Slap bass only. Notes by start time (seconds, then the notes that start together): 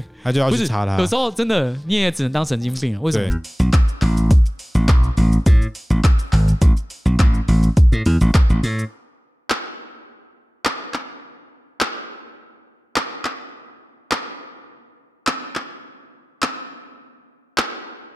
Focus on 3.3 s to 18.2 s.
3.60 B1
4.02 A1
4.75 A1
4.88 B1
5.17 A1
5.46 A2
5.90 A1
6.33 G#1
6.62 A1
7.06 B1
7.48 A1
7.92 A2
8.06 E2
8.21 A1
8.50 A1
8.63 A2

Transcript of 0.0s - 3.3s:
他就要去查他。有时候真的你也只能当神经病了，为什么？